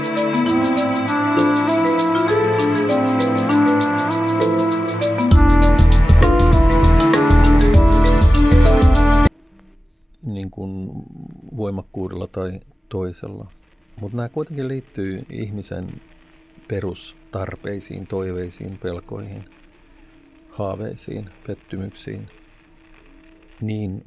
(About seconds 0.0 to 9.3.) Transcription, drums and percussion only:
0.04 shaker
0.17 shaker
0.34 shaker
0.47 shaker
0.64 shaker
0.78 shaker
0.95 shaker
1.08 shaker
1.38 shaker
1.55 shaker
1.69 shaker
1.86 shaker
1.99 shaker
2.16 shaker
2.29 shaker
2.59 shaker
2.77 shaker
2.90 shaker
3.07 shaker
3.20 shaker
3.37 shaker
3.51 shaker
3.67 shaker
3.81 shaker
3.98 shaker
4.11 shaker
4.28 shaker
4.41 shaker
4.58 shaker
4.72 shaker
4.89 shaker
5.02 shaker
5.19 shaker
5.31 kick, open hi-hat, shaker
5.49 shaker
5.63 shaker
5.79 open hi-hat, shaker
5.92 open hi-hat, shaker
6.09 open hi-hat
6.22 kick, cross-stick, shaker
6.40 open hi-hat, shaker
6.53 kick, open hi-hat, shaker
6.71 shaker
6.84 shaker
7.00 open hi-hat, shaker
7.13 cross-stick, open hi-hat, shaker
7.31 open hi-hat
7.44 shaker
7.61 open hi-hat, shaker
7.74 kick, open hi-hat, shaker
7.92 shaker
8.05 shaker
8.21 kick, open hi-hat, shaker
8.35 open hi-hat, shaker
8.52 open hi-hat
8.66 shaker
8.82 kick, open hi-hat, shaker
8.95 open hi-hat, shaker
9.13 shaker

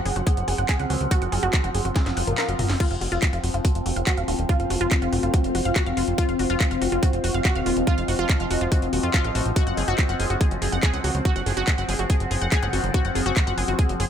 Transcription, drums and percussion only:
0.06 open hi-hat
0.16 closed hi-hat
0.27 kick, closed hi-hat
0.37 closed hi-hat
0.48 open hi-hat
0.58 closed hi-hat
0.69 kick, clap, closed hi-hat
0.80 closed hi-hat
0.90 open hi-hat
1.01 closed hi-hat
1.11 kick, closed hi-hat
1.22 closed hi-hat
1.32 open hi-hat
1.43 closed hi-hat
1.53 kick, clap, closed hi-hat
1.64 closed hi-hat
1.75 open hi-hat
1.85 closed hi-hat
1.96 kick, snare, closed hi-hat
2.06 snare, closed hi-hat
2.17 open hi-hat
2.27 closed hi-hat, mid tom
2.38 snare, clap, closed hi-hat
2.49 closed hi-hat
2.59 mid tom, open hi-hat
2.70 snare, open hi-hat
2.80 kick, closed hi-hat, crash
2.91 closed hi-hat
3.01 open hi-hat
3.12 closed hi-hat
3.22 kick, clap, closed hi-hat
3.33 closed hi-hat
3.44 open hi-hat
3.54 closed hi-hat
3.65 kick, closed hi-hat
3.75 closed hi-hat
3.86 open hi-hat
3.96 closed hi-hat
4.07 kick, clap, closed hi-hat
4.17 closed hi-hat
4.28 open hi-hat
4.39 closed hi-hat
4.49 kick, closed hi-hat
4.60 closed hi-hat
4.70 open hi-hat
4.81 closed hi-hat
4.91 kick, clap, closed hi-hat
5.02 closed hi-hat
5.13 open hi-hat
5.23 closed hi-hat
5.34 kick, closed hi-hat
5.44 closed hi-hat
5.55 open hi-hat
5.65 closed hi-hat
5.76 kick, clap, closed hi-hat
5.86 closed hi-hat
5.97 open hi-hat
6.08 closed hi-hat
6.18 kick, closed hi-hat
6.29 closed hi-hat
6.39 open hi-hat
6.50 closed hi-hat
6.60 kick, clap, closed hi-hat
6.71 closed hi-hat
6.82 open hi-hat
6.92 closed hi-hat
7.03 kick, closed hi-hat
7.13 closed hi-hat
7.24 open hi-hat
7.34 closed hi-hat
7.45 kick, clap, closed hi-hat
7.56 closed hi-hat
7.66 open hi-hat
7.77 closed hi-hat
7.87 kick, closed hi-hat
7.98 closed hi-hat
8.08 open hi-hat
8.19 closed hi-hat
8.29 kick, clap, closed hi-hat
8.40 closed hi-hat
8.51 open hi-hat
8.61 closed hi-hat
8.72 kick, closed hi-hat
8.82 closed hi-hat
8.93 open hi-hat
9.03 closed hi-hat
9.14 kick, clap, closed hi-hat
9.25 closed hi-hat
9.35 open hi-hat
9.46 closed hi-hat
9.56 kick, closed hi-hat
9.67 closed hi-hat
9.77 open hi-hat
9.88 closed hi-hat
9.98 kick, clap, closed hi-hat
10.09 closed hi-hat
10.20 open hi-hat
10.30 closed hi-hat
10.41 kick, closed hi-hat
10.51 closed hi-hat
10.62 open hi-hat
10.72 closed hi-hat
10.83 kick, clap, closed hi-hat
10.94 closed hi-hat
11.04 open hi-hat
11.15 closed hi-hat
11.25 kick, closed hi-hat
11.36 closed hi-hat
11.46 open hi-hat
11.57 closed hi-hat
11.67 kick, clap, closed hi-hat
11.78 closed hi-hat
11.89 open hi-hat
11.99 closed hi-hat
12.10 kick, closed hi-hat
12.20 closed hi-hat
12.31 open hi-hat
12.41 closed hi-hat
12.52 kick, clap, closed hi-hat
12.63 closed hi-hat
12.73 open hi-hat
12.84 closed hi-hat
12.94 kick, closed hi-hat
13.05 closed hi-hat
13.15 open hi-hat
13.26 closed hi-hat
13.36 kick, clap, closed hi-hat
13.47 closed hi-hat
13.58 open hi-hat
13.68 closed hi-hat
13.79 kick, closed hi-hat
13.89 closed hi-hat
14.00 open hi-hat

